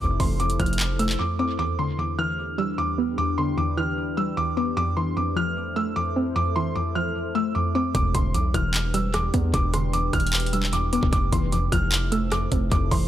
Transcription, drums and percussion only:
0.00 kick loud
0.00 closed hi-hat medium
0.20 kick medium
0.20 open hi-hat loud
0.40 closed hi-hat soft
0.50 closed hi-hat medium
0.60 kick loud
0.60 closed hi-hat medium
0.66 closed hi-hat medium
0.73 closed hi-hat medium
0.80 clap loud
0.80 closed hi-hat medium
0.99 closed hi-hat medium
1.09 clap medium
7.95 kick loud
7.95 closed hi-hat medium
8.15 kick loud
8.15 closed hi-hat medium
8.34 closed hi-hat medium
8.54 kick loud
8.54 closed hi-hat medium
8.74 clap loud
8.74 closed hi-hat medium
8.94 closed hi-hat medium
9.14 cross-stick loud
9.14 closed hi-hat medium
9.34 kick medium
9.34 closed hi-hat medium
9.54 kick loud
9.54 closed hi-hat medium
9.74 cross-stick medium
9.74 closed hi-hat loud
9.93 closed hi-hat medium
10.13 kick medium
10.13 closed hi-hat medium
10.20 closed hi-hat medium
10.27 closed hi-hat medium
10.33 clap loud
10.33 closed hi-hat medium
10.40 closed hi-hat medium
10.46 closed hi-hat medium
10.53 closed hi-hat medium
10.63 clap medium
10.73 closed hi-hat medium
10.93 closed hi-hat medium
11.03 kick loud
11.13 kick loud
11.13 closed hi-hat medium
11.32 kick loud
11.32 closed hi-hat medium
11.52 closed hi-hat medium
11.72 kick medium
11.72 closed hi-hat medium
11.92 clap loud
11.92 closed hi-hat medium
12.12 closed hi-hat medium
12.32 cross-stick loud
12.32 closed hi-hat medium
12.52 kick medium
12.52 closed hi-hat medium
12.72 kick loud
12.72 closed hi-hat medium
12.91 kick loud
12.91 open hi-hat loud

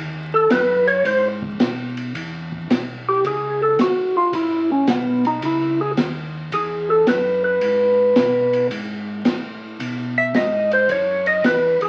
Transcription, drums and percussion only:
0.50 kick soft
0.50 snare medium
0.50 hi-hat pedal medium
0.50 ride medium
0.87 ride soft
1.05 kick soft
1.05 ride medium
1.42 kick medium
1.60 kick soft
1.60 snare medium
1.60 hi-hat pedal medium
1.60 ride medium
1.97 ride soft
2.15 kick soft
2.15 ride medium
2.52 kick soft
2.70 kick soft
2.70 snare medium
2.70 hi-hat pedal medium
2.70 ride medium
3.24 kick soft
3.24 ride medium
3.79 kick soft
3.79 snare medium
3.79 hi-hat pedal soft
3.79 ride medium
4.33 kick soft
4.33 ride medium
4.87 kick soft
4.87 snare medium
4.87 hi-hat pedal medium
4.87 ride medium
5.25 ride soft
5.42 kick soft
5.42 ride medium
5.97 kick soft
5.97 snare medium
5.97 hi-hat pedal medium
5.97 ride medium
6.52 kick soft
6.52 ride medium
7.07 kick soft
7.07 snare medium
7.07 hi-hat pedal medium
7.07 ride medium
7.61 kick soft
7.61 ride medium
8.16 kick soft
8.16 snare medium
8.16 hi-hat pedal medium
8.16 ride medium
8.53 ride soft
8.71 kick soft
8.71 ride medium
9.25 kick soft
9.25 snare medium
9.25 hi-hat pedal medium
9.25 ride medium
9.80 kick soft
9.80 ride medium
10.34 kick soft
10.34 snare medium
10.34 hi-hat pedal medium
10.34 ride medium
10.71 ride soft
10.89 kick soft
10.89 ride medium
11.26 ride soft
11.44 kick soft
11.44 snare medium
11.44 hi-hat pedal medium
11.44 ride medium
11.81 ride soft

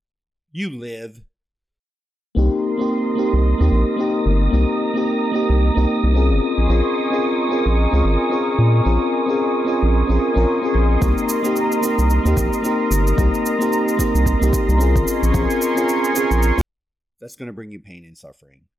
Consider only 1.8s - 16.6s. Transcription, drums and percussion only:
11.02 kick loud
11.02 shaker soft
11.18 shaker soft
11.29 shaker medium
11.45 shaker soft
11.56 shaker soft
11.72 shaker soft
11.83 shaker medium
11.99 shaker soft
12.10 shaker soft
12.26 shaker soft
12.37 kick medium
12.37 shaker medium
12.53 shaker soft
12.65 shaker soft
12.92 shaker medium
13.07 shaker soft
13.18 kick loud
13.18 shaker soft
13.34 shaker soft
13.46 shaker medium
13.61 shaker soft
13.73 shaker soft
13.88 shaker soft
13.99 kick medium
13.99 shaker medium
14.15 shaker soft
14.26 kick medium
14.26 shaker soft
14.42 shaker soft
14.53 kick medium
14.53 shaker medium
14.69 shaker soft
14.81 shaker soft
14.96 kick medium
14.96 shaker soft
15.08 shaker medium
15.23 shaker soft
15.34 kick loud
15.34 shaker soft
15.50 shaker soft
15.62 shaker medium
15.77 shaker soft
15.89 shaker soft
16.04 shaker soft
16.16 shaker medium
16.31 shaker soft
16.43 shaker soft

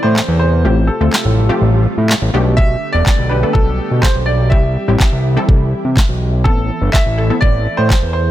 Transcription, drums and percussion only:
0.17 snare medium
0.17 clap loud
1.13 snare medium
1.13 clap loud
2.10 snare medium
2.10 clap loud
2.58 kick loud
3.07 kick loud
3.07 snare medium
3.07 clap loud
3.55 kick loud
4.03 kick loud
4.03 snare medium
4.03 clap loud
4.52 kick loud
5.00 kick loud
5.00 snare medium
5.00 clap loud
5.49 kick loud
5.97 kick loud
5.97 snare medium
5.97 clap loud
6.46 kick loud
6.94 kick loud
6.94 snare medium
6.94 clap loud
7.42 kick loud
7.91 kick loud
7.91 snare medium
7.91 clap loud

